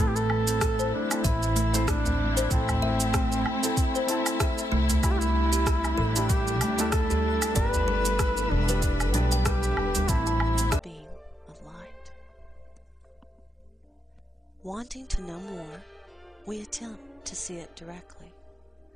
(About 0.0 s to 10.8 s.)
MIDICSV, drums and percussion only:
0, 0, Header, 1, 3, 480
1, 0, Start_track
1, 0, Key_signature, 0, "minor"
1, 0, Tempo, 631579
1, 1907, Time_signature, 4, 2, 24, 8
1, 8202, End_track
2, 0, Start_track
2, 0, Title_t, "Udu"
2, 1561, Note_on_c, 9, 64, 101
2, 1637, Note_off_c, 9, 64, 0
2, 2042, Note_on_c, 9, 64, 72
2, 2118, Note_off_c, 9, 64, 0
2, 3719, Note_on_c, 9, 64, 87
2, 3795, Note_off_c, 9, 64, 0
2, 5401, Note_on_c, 9, 64, 91
2, 5477, Note_off_c, 9, 64, 0
2, 5879, Note_on_c, 9, 64, 78
2, 5955, Note_off_c, 9, 64, 0
2, 7568, Note_on_c, 9, 64, 80
2, 7644, Note_off_c, 9, 64, 0
2, 8202, End_track
3, 0, Start_track
3, 0, Title_t, "Drums"
3, 123, Note_on_c, 9, 82, 34
3, 199, Note_off_c, 9, 82, 0
3, 226, Note_on_c, 9, 77, 79
3, 302, Note_off_c, 9, 77, 0
3, 361, Note_on_c, 9, 46, 48
3, 362, Note_on_c, 9, 82, 67
3, 437, Note_off_c, 9, 46, 0
3, 438, Note_off_c, 9, 82, 0
3, 466, Note_on_c, 9, 37, 111
3, 466, Note_on_c, 9, 46, 58
3, 467, Note_on_c, 9, 36, 101
3, 467, Note_on_c, 9, 82, 54
3, 542, Note_off_c, 9, 37, 0
3, 542, Note_off_c, 9, 46, 0
3, 543, Note_off_c, 9, 36, 0
3, 543, Note_off_c, 9, 82, 0
3, 604, Note_on_c, 9, 82, 32
3, 680, Note_off_c, 9, 82, 0
3, 844, Note_on_c, 9, 46, 48
3, 844, Note_on_c, 9, 77, 83
3, 845, Note_on_c, 9, 82, 64
3, 920, Note_off_c, 9, 46, 0
3, 920, Note_off_c, 9, 77, 0
3, 921, Note_off_c, 9, 82, 0
3, 947, Note_on_c, 9, 36, 106
3, 947, Note_on_c, 9, 46, 60
3, 947, Note_on_c, 9, 82, 59
3, 1023, Note_off_c, 9, 36, 0
3, 1023, Note_off_c, 9, 46, 0
3, 1023, Note_off_c, 9, 82, 0
3, 1084, Note_on_c, 9, 82, 32
3, 1160, Note_off_c, 9, 82, 0
3, 1188, Note_on_c, 9, 46, 55
3, 1264, Note_off_c, 9, 46, 0
3, 1325, Note_on_c, 9, 46, 48
3, 1326, Note_on_c, 9, 82, 65
3, 1401, Note_off_c, 9, 46, 0
3, 1402, Note_off_c, 9, 82, 0
3, 1427, Note_on_c, 9, 36, 111
3, 1428, Note_on_c, 9, 37, 107
3, 1428, Note_on_c, 9, 46, 59
3, 1428, Note_on_c, 9, 77, 80
3, 1429, Note_on_c, 9, 82, 55
3, 1503, Note_off_c, 9, 36, 0
3, 1504, Note_off_c, 9, 37, 0
3, 1504, Note_off_c, 9, 46, 0
3, 1504, Note_off_c, 9, 77, 0
3, 1505, Note_off_c, 9, 82, 0
3, 1564, Note_on_c, 9, 82, 33
3, 1640, Note_off_c, 9, 82, 0
3, 1804, Note_on_c, 9, 46, 48
3, 1804, Note_on_c, 9, 82, 71
3, 1880, Note_off_c, 9, 46, 0
3, 1880, Note_off_c, 9, 82, 0
3, 1907, Note_on_c, 9, 36, 108
3, 1907, Note_on_c, 9, 46, 53
3, 1908, Note_on_c, 9, 82, 56
3, 1983, Note_off_c, 9, 36, 0
3, 1983, Note_off_c, 9, 46, 0
3, 1984, Note_off_c, 9, 82, 0
3, 2042, Note_on_c, 9, 77, 75
3, 2043, Note_on_c, 9, 82, 35
3, 2118, Note_off_c, 9, 77, 0
3, 2119, Note_off_c, 9, 82, 0
3, 2281, Note_on_c, 9, 46, 47
3, 2282, Note_on_c, 9, 82, 71
3, 2357, Note_off_c, 9, 46, 0
3, 2358, Note_off_c, 9, 82, 0
3, 2386, Note_on_c, 9, 36, 110
3, 2386, Note_on_c, 9, 37, 108
3, 2386, Note_on_c, 9, 46, 61
3, 2386, Note_on_c, 9, 82, 58
3, 2462, Note_off_c, 9, 36, 0
3, 2462, Note_off_c, 9, 37, 0
3, 2462, Note_off_c, 9, 46, 0
3, 2462, Note_off_c, 9, 82, 0
3, 2524, Note_on_c, 9, 82, 33
3, 2600, Note_off_c, 9, 82, 0
3, 2627, Note_on_c, 9, 77, 78
3, 2703, Note_off_c, 9, 77, 0
3, 2763, Note_on_c, 9, 46, 45
3, 2763, Note_on_c, 9, 82, 73
3, 2839, Note_off_c, 9, 46, 0
3, 2839, Note_off_c, 9, 82, 0
3, 2866, Note_on_c, 9, 36, 106
3, 2866, Note_on_c, 9, 46, 57
3, 2867, Note_on_c, 9, 82, 60
3, 2942, Note_off_c, 9, 36, 0
3, 2942, Note_off_c, 9, 46, 0
3, 2943, Note_off_c, 9, 82, 0
3, 3004, Note_on_c, 9, 82, 36
3, 3080, Note_off_c, 9, 82, 0
3, 3104, Note_on_c, 9, 46, 55
3, 3180, Note_off_c, 9, 46, 0
3, 3239, Note_on_c, 9, 46, 47
3, 3239, Note_on_c, 9, 77, 79
3, 3239, Note_on_c, 9, 82, 70
3, 3315, Note_off_c, 9, 46, 0
3, 3315, Note_off_c, 9, 77, 0
3, 3315, Note_off_c, 9, 82, 0
3, 3345, Note_on_c, 9, 36, 113
3, 3346, Note_on_c, 9, 37, 110
3, 3346, Note_on_c, 9, 46, 60
3, 3346, Note_on_c, 9, 82, 60
3, 3421, Note_off_c, 9, 36, 0
3, 3422, Note_off_c, 9, 37, 0
3, 3422, Note_off_c, 9, 46, 0
3, 3422, Note_off_c, 9, 82, 0
3, 3482, Note_on_c, 9, 82, 34
3, 3558, Note_off_c, 9, 82, 0
3, 3721, Note_on_c, 9, 46, 47
3, 3722, Note_on_c, 9, 82, 70
3, 3797, Note_off_c, 9, 46, 0
3, 3798, Note_off_c, 9, 82, 0
3, 3825, Note_on_c, 9, 36, 109
3, 3826, Note_on_c, 9, 46, 52
3, 3826, Note_on_c, 9, 77, 74
3, 3826, Note_on_c, 9, 82, 58
3, 3901, Note_off_c, 9, 36, 0
3, 3902, Note_off_c, 9, 46, 0
3, 3902, Note_off_c, 9, 77, 0
3, 3902, Note_off_c, 9, 82, 0
3, 3962, Note_on_c, 9, 82, 35
3, 4038, Note_off_c, 9, 82, 0
3, 4200, Note_on_c, 9, 46, 46
3, 4201, Note_on_c, 9, 82, 71
3, 4276, Note_off_c, 9, 46, 0
3, 4277, Note_off_c, 9, 82, 0
3, 4305, Note_on_c, 9, 36, 116
3, 4307, Note_on_c, 9, 37, 106
3, 4307, Note_on_c, 9, 46, 59
3, 4307, Note_on_c, 9, 82, 61
3, 4381, Note_off_c, 9, 36, 0
3, 4383, Note_off_c, 9, 37, 0
3, 4383, Note_off_c, 9, 46, 0
3, 4383, Note_off_c, 9, 82, 0
3, 4441, Note_on_c, 9, 77, 78
3, 4442, Note_on_c, 9, 82, 35
3, 4517, Note_off_c, 9, 77, 0
3, 4518, Note_off_c, 9, 82, 0
3, 4682, Note_on_c, 9, 46, 47
3, 4682, Note_on_c, 9, 82, 74
3, 4758, Note_off_c, 9, 46, 0
3, 4758, Note_off_c, 9, 82, 0
3, 4785, Note_on_c, 9, 36, 111
3, 4786, Note_on_c, 9, 46, 52
3, 4786, Note_on_c, 9, 82, 62
3, 4861, Note_off_c, 9, 36, 0
3, 4862, Note_off_c, 9, 46, 0
3, 4862, Note_off_c, 9, 82, 0
3, 4921, Note_on_c, 9, 82, 34
3, 4997, Note_off_c, 9, 82, 0
3, 5023, Note_on_c, 9, 46, 49
3, 5023, Note_on_c, 9, 77, 72
3, 5099, Note_off_c, 9, 46, 0
3, 5099, Note_off_c, 9, 77, 0
3, 5158, Note_on_c, 9, 46, 44
3, 5158, Note_on_c, 9, 82, 73
3, 5234, Note_off_c, 9, 46, 0
3, 5234, Note_off_c, 9, 82, 0
3, 5261, Note_on_c, 9, 37, 108
3, 5261, Note_on_c, 9, 46, 52
3, 5262, Note_on_c, 9, 82, 57
3, 5265, Note_on_c, 9, 36, 110
3, 5337, Note_off_c, 9, 37, 0
3, 5337, Note_off_c, 9, 46, 0
3, 5338, Note_off_c, 9, 82, 0
3, 5341, Note_off_c, 9, 36, 0
3, 5398, Note_on_c, 9, 82, 35
3, 5474, Note_off_c, 9, 82, 0
3, 5639, Note_on_c, 9, 46, 47
3, 5639, Note_on_c, 9, 77, 80
3, 5640, Note_on_c, 9, 82, 74
3, 5715, Note_off_c, 9, 46, 0
3, 5715, Note_off_c, 9, 77, 0
3, 5716, Note_off_c, 9, 82, 0
3, 5743, Note_on_c, 9, 46, 53
3, 5744, Note_on_c, 9, 82, 58
3, 5746, Note_on_c, 9, 36, 105
3, 5819, Note_off_c, 9, 46, 0
3, 5820, Note_off_c, 9, 82, 0
3, 5822, Note_off_c, 9, 36, 0
3, 5881, Note_on_c, 9, 82, 34
3, 5957, Note_off_c, 9, 82, 0
3, 6121, Note_on_c, 9, 46, 42
3, 6121, Note_on_c, 9, 82, 74
3, 6197, Note_off_c, 9, 46, 0
3, 6197, Note_off_c, 9, 82, 0
3, 6226, Note_on_c, 9, 37, 100
3, 6226, Note_on_c, 9, 46, 57
3, 6226, Note_on_c, 9, 77, 81
3, 6226, Note_on_c, 9, 82, 60
3, 6227, Note_on_c, 9, 36, 110
3, 6302, Note_off_c, 9, 37, 0
3, 6302, Note_off_c, 9, 46, 0
3, 6302, Note_off_c, 9, 77, 0
3, 6302, Note_off_c, 9, 82, 0
3, 6303, Note_off_c, 9, 36, 0
3, 6362, Note_on_c, 9, 82, 34
3, 6438, Note_off_c, 9, 82, 0
3, 6602, Note_on_c, 9, 46, 45
3, 6602, Note_on_c, 9, 82, 71
3, 6678, Note_off_c, 9, 46, 0
3, 6678, Note_off_c, 9, 82, 0
3, 6706, Note_on_c, 9, 46, 52
3, 6707, Note_on_c, 9, 82, 54
3, 6708, Note_on_c, 9, 36, 106
3, 6782, Note_off_c, 9, 46, 0
3, 6783, Note_off_c, 9, 82, 0
3, 6784, Note_off_c, 9, 36, 0
3, 6842, Note_on_c, 9, 77, 76
3, 6843, Note_on_c, 9, 82, 34
3, 6918, Note_off_c, 9, 77, 0
3, 6919, Note_off_c, 9, 82, 0
3, 6945, Note_on_c, 9, 46, 51
3, 7021, Note_off_c, 9, 46, 0
3, 7080, Note_on_c, 9, 46, 43
3, 7081, Note_on_c, 9, 82, 69
3, 7156, Note_off_c, 9, 46, 0
3, 7157, Note_off_c, 9, 82, 0
3, 7186, Note_on_c, 9, 37, 100
3, 7186, Note_on_c, 9, 46, 56
3, 7187, Note_on_c, 9, 82, 58
3, 7188, Note_on_c, 9, 36, 107
3, 7262, Note_off_c, 9, 37, 0
3, 7262, Note_off_c, 9, 46, 0
3, 7263, Note_off_c, 9, 82, 0
3, 7264, Note_off_c, 9, 36, 0
3, 7321, Note_on_c, 9, 82, 31
3, 7397, Note_off_c, 9, 82, 0
3, 7426, Note_on_c, 9, 77, 74
3, 7502, Note_off_c, 9, 77, 0
3, 7561, Note_on_c, 9, 46, 44
3, 7562, Note_on_c, 9, 82, 73
3, 7637, Note_off_c, 9, 46, 0
3, 7638, Note_off_c, 9, 82, 0
3, 7666, Note_on_c, 9, 46, 49
3, 7667, Note_on_c, 9, 82, 56
3, 7668, Note_on_c, 9, 36, 100
3, 7742, Note_off_c, 9, 46, 0
3, 7743, Note_off_c, 9, 82, 0
3, 7744, Note_off_c, 9, 36, 0
3, 7802, Note_on_c, 9, 82, 32
3, 7878, Note_off_c, 9, 82, 0
3, 7905, Note_on_c, 9, 77, 85
3, 7981, Note_off_c, 9, 77, 0
3, 8042, Note_on_c, 9, 46, 42
3, 8042, Note_on_c, 9, 82, 68
3, 8118, Note_off_c, 9, 46, 0
3, 8118, Note_off_c, 9, 82, 0
3, 8147, Note_on_c, 9, 36, 107
3, 8147, Note_on_c, 9, 37, 100
3, 8147, Note_on_c, 9, 46, 54
3, 8148, Note_on_c, 9, 82, 59
3, 8202, Note_off_c, 9, 36, 0
3, 8202, Note_off_c, 9, 37, 0
3, 8202, Note_off_c, 9, 46, 0
3, 8202, Note_off_c, 9, 82, 0
3, 8202, End_track
0, 0, End_of_file